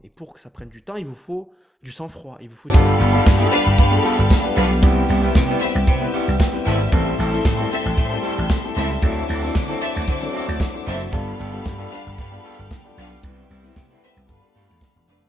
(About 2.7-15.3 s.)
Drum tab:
HH |xoxoxoxo|xoxoxoxo|xoxoxoxo|xoxoxoxo|
SD |--o---o-|--o---o-|--o---o-|--o---o-|
BD |o-o-o-o-|o-o-o-o-|o-o-o-o-|o-o-o-o-|

HH |xoxoxoxo|xoxoxoxo|
SD |--o---o-|--o---o-|
BD |o-o-o-o-|o-o-o-o-|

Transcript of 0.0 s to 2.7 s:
Et pour que ça prenne du temps, il vous faut du sang-froid, il vous faut